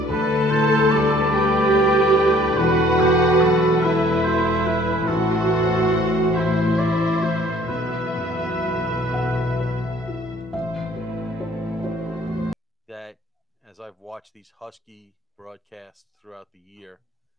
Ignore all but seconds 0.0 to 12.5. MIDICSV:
0, 0, Header, 1, 10, 480
1, 0, Start_track
1, 0, Tempo, 829876
1, 53, Time_signature, 6, 3, 24, 8
1, 2453, Tempo, 848656
1, 3893, Tempo, 903614
1, 4373, Tempo, 963082
1, 5333, Tempo, 921659
1, 5813, Tempo, 858369
1, 6926, End_track
2, 0, Start_track
2, 0, Title_t, "Violin section"
2, 0, Program_c, 0, 48
2, 54, Note_on_c, 0, 81, 95
2, 749, Note_off_c, 0, 81, 0
2, 770, Note_on_c, 0, 79, 89
2, 1484, Note_on_c, 0, 78, 93
2, 1489, Note_off_c, 0, 79, 0
2, 2208, Note_off_c, 0, 78, 0
2, 2209, Note_on_c, 0, 76, 82
2, 2910, Note_off_c, 0, 76, 0
2, 2924, Note_on_c, 0, 78, 86
2, 3631, Note_off_c, 0, 78, 0
2, 3638, Note_on_c, 0, 76, 65
2, 4366, Note_on_c, 0, 71, 56
2, 4367, Note_off_c, 0, 76, 0
2, 5078, Note_off_c, 0, 71, 0
2, 5809, Note_on_c, 0, 72, 54
2, 6036, Note_off_c, 0, 72, 0
2, 6051, Note_on_c, 0, 71, 47
2, 6292, Note_on_c, 0, 69, 44
2, 6294, Note_off_c, 0, 71, 0
2, 6525, Note_on_c, 0, 72, 54
2, 6534, Note_off_c, 0, 69, 0
2, 6926, Note_off_c, 0, 72, 0
2, 6926, End_track
3, 0, Start_track
3, 0, Title_t, "Violin section"
3, 0, Program_c, 1, 48
3, 47, Note_on_c, 1, 71, 74
3, 2900, Note_off_c, 1, 71, 0
3, 2930, Note_on_c, 1, 72, 60
3, 3626, Note_off_c, 1, 72, 0
3, 3652, Note_on_c, 1, 72, 63
3, 4359, Note_off_c, 1, 72, 0
3, 4377, Note_on_c, 1, 76, 50
3, 5685, Note_off_c, 1, 76, 0
3, 6926, End_track
4, 0, Start_track
4, 0, Title_t, "Oboe"
4, 0, Program_c, 2, 68
4, 49, Note_on_c, 2, 71, 75
4, 287, Note_on_c, 2, 72, 74
4, 295, Note_off_c, 2, 71, 0
4, 527, Note_on_c, 2, 74, 91
4, 535, Note_off_c, 2, 72, 0
4, 1490, Note_on_c, 2, 71, 73
4, 1499, Note_off_c, 2, 74, 0
4, 1732, Note_on_c, 2, 67, 66
4, 1741, Note_off_c, 2, 71, 0
4, 1969, Note_on_c, 2, 69, 59
4, 1977, Note_off_c, 2, 67, 0
4, 2211, Note_on_c, 2, 71, 70
4, 2220, Note_off_c, 2, 69, 0
4, 2447, Note_off_c, 2, 71, 0
4, 2451, Note_on_c, 2, 72, 69
4, 2685, Note_on_c, 2, 71, 68
4, 2694, Note_off_c, 2, 72, 0
4, 2924, Note_on_c, 2, 69, 70
4, 2933, Note_off_c, 2, 71, 0
4, 3553, Note_off_c, 2, 69, 0
4, 3649, Note_on_c, 2, 72, 57
4, 3891, Note_on_c, 2, 74, 62
4, 3899, Note_off_c, 2, 72, 0
4, 4125, Note_on_c, 2, 72, 54
4, 4133, Note_off_c, 2, 74, 0
4, 4363, Note_off_c, 2, 72, 0
4, 4366, Note_on_c, 2, 71, 52
4, 5431, Note_off_c, 2, 71, 0
4, 6926, End_track
5, 0, Start_track
5, 0, Title_t, "Felt piano"
5, 0, Program_c, 3, 0
5, 0, Control_c, 3, 64, 127
5, 0, Note_on_c, 3, 45, 50
5, 0, Note_on_c, 3, 57, 50
5, 0, Note_on_c, 3, 66, 54
5, 0, Note_on_c, 3, 69, 55
5, 56, Note_on_c, 3, 38, 70
5, 62, Control_c, 3, 64, 0
5, 65, Note_off_c, 3, 66, 0
5, 67, Note_off_c, 3, 45, 0
5, 67, Note_off_c, 3, 57, 0
5, 67, Note_off_c, 3, 69, 0
5, 169, Control_c, 3, 64, 127
5, 294, Note_on_c, 3, 45, 50
5, 535, Note_on_c, 3, 55, 55
5, 677, Note_off_c, 3, 45, 0
5, 771, Note_on_c, 3, 67, 52
5, 916, Note_off_c, 3, 55, 0
5, 1009, Note_on_c, 3, 71, 52
5, 1153, Note_off_c, 3, 67, 0
5, 1252, Note_on_c, 3, 67, 52
5, 1393, Note_off_c, 3, 71, 0
5, 1468, Note_off_c, 3, 38, 0
5, 1491, Note_off_c, 3, 67, 0
5, 1491, Note_on_c, 3, 40, 69
5, 1501, Control_c, 3, 64, 0
5, 1593, Control_c, 3, 64, 127
5, 1737, Note_on_c, 3, 47, 48
5, 1976, Note_on_c, 3, 54, 50
5, 2118, Note_off_c, 3, 47, 0
5, 2217, Note_on_c, 3, 64, 48
5, 2358, Note_off_c, 3, 54, 0
5, 2458, Note_on_c, 3, 66, 46
5, 2597, Note_off_c, 3, 64, 0
5, 2691, Note_on_c, 3, 64, 49
5, 2833, Note_off_c, 3, 66, 0
5, 2903, Note_off_c, 3, 40, 0
5, 2926, Note_off_c, 3, 64, 0
5, 2931, Note_on_c, 3, 33, 63
5, 2936, Control_c, 3, 64, 0
5, 3034, Control_c, 3, 64, 127
5, 3172, Note_on_c, 3, 40, 45
5, 3405, Note_on_c, 3, 57, 43
5, 3553, Note_off_c, 3, 40, 0
5, 3647, Note_on_c, 3, 64, 42
5, 3793, Note_off_c, 3, 57, 0
5, 3892, Note_on_c, 3, 72, 41
5, 4032, Note_off_c, 3, 64, 0
5, 4124, Note_on_c, 3, 64, 39
5, 4272, Note_off_c, 3, 72, 0
5, 4352, Note_off_c, 3, 33, 0
5, 4369, Note_off_c, 3, 64, 0
5, 4369, Note_on_c, 3, 35, 48
5, 4382, Control_c, 3, 64, 0
5, 4476, Control_c, 3, 64, 127
5, 4606, Note_on_c, 3, 42, 37
5, 4847, Note_on_c, 3, 54, 35
5, 4998, Note_off_c, 3, 42, 0
5, 5087, Note_on_c, 3, 64, 34
5, 5094, Note_on_c, 3, 78, 60
5, 5234, Note_off_c, 3, 54, 0
5, 5325, Note_on_c, 3, 71, 35
5, 5474, Note_off_c, 3, 64, 0
5, 5572, Note_on_c, 3, 64, 36
5, 5715, Note_off_c, 3, 71, 0
5, 5789, Note_off_c, 3, 35, 0
5, 5790, Note_off_c, 3, 78, 0
5, 5809, Note_off_c, 3, 64, 0
5, 5809, Note_on_c, 3, 33, 42
5, 5809, Note_on_c, 3, 76, 63
5, 5820, Control_c, 3, 64, 0
5, 5911, Control_c, 3, 64, 127
5, 6049, Note_on_c, 3, 57, 35
5, 6293, Note_on_c, 3, 64, 31
5, 6297, Note_on_c, 3, 72, 34
5, 6436, Note_off_c, 3, 57, 0
5, 6512, Note_off_c, 3, 64, 0
5, 6514, Note_off_c, 3, 72, 0
5, 6535, Note_on_c, 3, 64, 29
5, 6539, Note_on_c, 3, 72, 32
5, 6751, Note_off_c, 3, 64, 0
5, 6753, Note_off_c, 3, 72, 0
5, 6769, Note_on_c, 3, 40, 31
5, 6926, Note_off_c, 3, 33, 0
5, 6926, Note_off_c, 3, 40, 0
5, 6926, Note_off_c, 3, 76, 0
5, 6926, End_track
6, 0, Start_track
6, 0, Title_t, "Viola section"
6, 0, Program_c, 4, 48
6, 50, Note_on_c, 4, 69, 111
6, 748, Note_off_c, 4, 69, 0
6, 770, Note_on_c, 4, 67, 105
6, 1489, Note_off_c, 4, 67, 0
6, 1493, Note_on_c, 4, 66, 99
6, 2211, Note_on_c, 4, 64, 91
6, 2212, Note_off_c, 4, 66, 0
6, 2925, Note_off_c, 4, 64, 0
6, 2927, Note_on_c, 4, 66, 101
6, 3632, Note_off_c, 4, 66, 0
6, 3649, Note_on_c, 4, 64, 75
6, 4368, Note_on_c, 4, 59, 67
6, 4372, Note_off_c, 4, 64, 0
6, 5079, Note_off_c, 4, 59, 0
6, 5805, Note_on_c, 4, 64, 42
6, 5807, Note_on_c, 4, 60, 45
6, 6509, Note_off_c, 4, 64, 0
6, 6510, Note_off_c, 4, 60, 0
6, 6526, Note_on_c, 4, 60, 44
6, 6526, Note_on_c, 4, 66, 40
6, 6767, Note_on_c, 4, 57, 44
6, 6769, Note_off_c, 4, 60, 0
6, 6926, Note_off_c, 4, 57, 0
6, 6926, Note_off_c, 4, 66, 0
6, 6926, End_track
7, 0, Start_track
7, 0, Title_t, "French horn section"
7, 0, Program_c, 5, 60
7, 55, Note_on_c, 5, 69, 81
7, 56, Note_on_c, 5, 55, 81
7, 1468, Note_off_c, 5, 55, 0
7, 1486, Note_on_c, 5, 52, 80
7, 2904, Note_off_c, 5, 69, 0
7, 2930, Note_on_c, 5, 72, 74
7, 4278, Note_off_c, 5, 52, 0
7, 4278, Note_off_c, 5, 72, 0
7, 4369, Note_on_c, 5, 71, 59
7, 4370, Note_on_c, 5, 52, 62
7, 5614, Note_off_c, 5, 52, 0
7, 5614, Note_off_c, 5, 71, 0
7, 6926, End_track
8, 0, Start_track
8, 0, Title_t, "Harp"
8, 0, Program_c, 6, 46
8, 0, Note_on_c, 6, 57, 53
8, 0, Note_on_c, 6, 62, 58
8, 0, Note_on_c, 6, 66, 58
8, 0, Note_on_c, 6, 69, 55
8, 0, Note_on_c, 6, 78, 59
8, 57, Note_on_c, 6, 50, 65
8, 72, Note_off_c, 6, 66, 0
8, 72, Note_off_c, 6, 78, 0
8, 169, Note_off_c, 6, 62, 0
8, 176, Note_on_c, 6, 62, 52
8, 296, Note_on_c, 6, 55, 52
8, 416, Note_on_c, 6, 67, 52
8, 534, Note_on_c, 6, 74, 58
8, 646, Note_off_c, 6, 67, 0
8, 653, Note_on_c, 6, 67, 56
8, 774, Note_on_c, 6, 79, 62
8, 1007, Note_off_c, 6, 67, 0
8, 1125, Note_off_c, 6, 55, 0
8, 1132, Note_on_c, 6, 55, 53
8, 1243, Note_off_c, 6, 62, 0
8, 1250, Note_on_c, 6, 62, 57
8, 1365, Note_off_c, 6, 55, 0
8, 1372, Note_on_c, 6, 55, 54
8, 1494, Note_on_c, 6, 52, 66
8, 1509, Note_off_c, 6, 62, 0
8, 1510, Note_off_c, 6, 55, 0
8, 1510, Note_off_c, 6, 69, 0
8, 1510, Note_off_c, 6, 79, 0
8, 1511, Note_off_c, 6, 50, 0
8, 1512, Note_off_c, 6, 57, 0
8, 1975, Note_on_c, 6, 66, 55
8, 2090, Note_on_c, 6, 76, 54
8, 2212, Note_on_c, 6, 83, 54
8, 2327, Note_off_c, 6, 66, 0
8, 2334, Note_on_c, 6, 66, 49
8, 2694, Note_on_c, 6, 54, 49
8, 2783, Note_off_c, 6, 74, 0
8, 2813, Note_on_c, 6, 64, 47
8, 2929, Note_on_c, 6, 45, 58
8, 2945, Note_off_c, 6, 83, 0
8, 2946, Note_off_c, 6, 52, 0
8, 2946, Note_off_c, 6, 66, 0
8, 2947, Note_off_c, 6, 54, 0
8, 3050, Note_on_c, 6, 52, 44
8, 3166, Note_on_c, 6, 57, 42
8, 3277, Note_off_c, 6, 64, 0
8, 3405, Note_on_c, 6, 72, 47
8, 3530, Note_on_c, 6, 69, 48
8, 3644, Note_off_c, 6, 76, 0
8, 3651, Note_on_c, 6, 76, 48
8, 3766, Note_off_c, 6, 72, 0
8, 3772, Note_on_c, 6, 72, 45
8, 3897, Note_on_c, 6, 64, 44
8, 4006, Note_off_c, 6, 57, 0
8, 4013, Note_on_c, 6, 57, 39
8, 4122, Note_off_c, 6, 52, 0
8, 4128, Note_on_c, 6, 52, 41
8, 4246, Note_off_c, 6, 57, 0
8, 4252, Note_on_c, 6, 57, 38
8, 4376, Note_on_c, 6, 47, 47
8, 4390, Note_off_c, 6, 52, 0
8, 4391, Note_off_c, 6, 45, 0
8, 4392, Note_off_c, 6, 57, 0
8, 4392, Note_off_c, 6, 69, 0
8, 4392, Note_off_c, 6, 72, 0
8, 4494, Note_on_c, 6, 59, 36
8, 4616, Note_on_c, 6, 54, 34
8, 4731, Note_off_c, 6, 64, 0
8, 4736, Note_on_c, 6, 64, 36
8, 4857, Note_on_c, 6, 71, 38
8, 4977, Note_on_c, 6, 66, 40
8, 5093, Note_off_c, 6, 76, 0
8, 5099, Note_on_c, 6, 76, 38
8, 5209, Note_off_c, 6, 71, 0
8, 5215, Note_on_c, 6, 71, 37
8, 5330, Note_off_c, 6, 64, 0
8, 5336, Note_on_c, 6, 64, 38
8, 5448, Note_off_c, 6, 54, 0
8, 5454, Note_on_c, 6, 54, 37
8, 5570, Note_off_c, 6, 59, 0
8, 5576, Note_on_c, 6, 59, 34
8, 5691, Note_off_c, 6, 54, 0
8, 5697, Note_on_c, 6, 54, 35
8, 5811, Note_on_c, 6, 45, 42
8, 5831, Note_off_c, 6, 54, 0
8, 5831, Note_off_c, 6, 59, 0
8, 5831, Note_off_c, 6, 71, 0
8, 5832, Note_off_c, 6, 66, 0
8, 5833, Note_off_c, 6, 47, 0
8, 5932, Note_on_c, 6, 52, 31
8, 6055, Note_on_c, 6, 57, 33
8, 6169, Note_off_c, 6, 64, 0
8, 6175, Note_on_c, 6, 64, 34
8, 6296, Note_on_c, 6, 60, 36
8, 6410, Note_off_c, 6, 64, 0
8, 6417, Note_on_c, 6, 64, 33
8, 6649, Note_off_c, 6, 64, 0
8, 6655, Note_on_c, 6, 64, 33
8, 6764, Note_off_c, 6, 57, 0
8, 6771, Note_on_c, 6, 57, 33
8, 6883, Note_off_c, 6, 52, 0
8, 6890, Note_on_c, 6, 52, 34
8, 6926, Note_off_c, 6, 45, 0
8, 6926, Note_off_c, 6, 52, 0
8, 6926, Note_off_c, 6, 57, 0
8, 6926, Note_off_c, 6, 60, 0
8, 6926, Note_off_c, 6, 64, 0
8, 6926, Note_off_c, 6, 76, 0
8, 6926, End_track
9, 0, Start_track
9, 0, Title_t, "Cello section"
9, 0, Program_c, 7, 48
9, 54, Note_on_c, 7, 38, 78
9, 1468, Note_off_c, 7, 38, 0
9, 1488, Note_on_c, 7, 40, 73
9, 2902, Note_off_c, 7, 40, 0
9, 2926, Note_on_c, 7, 45, 68
9, 4350, Note_off_c, 7, 45, 0
9, 4366, Note_on_c, 7, 47, 56
9, 5700, Note_off_c, 7, 47, 0
9, 5806, Note_on_c, 7, 45, 48
9, 6926, Note_off_c, 7, 45, 0
9, 6926, End_track
10, 0, Start_track
10, 0, Title_t, "Double bass section"
10, 0, Program_c, 8, 48
10, 52, Note_on_c, 8, 38, 74
10, 1467, Note_off_c, 8, 38, 0
10, 1489, Note_on_c, 8, 28, 70
10, 2902, Note_off_c, 8, 28, 0
10, 2927, Note_on_c, 8, 33, 62
10, 4350, Note_off_c, 8, 33, 0
10, 4370, Note_on_c, 8, 35, 52
10, 5702, Note_off_c, 8, 35, 0
10, 5806, Note_on_c, 8, 33, 48
10, 6926, Note_off_c, 8, 33, 0
10, 6926, End_track
0, 0, End_of_file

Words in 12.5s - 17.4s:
that as I've watched these Husky broadcasts throughout the year,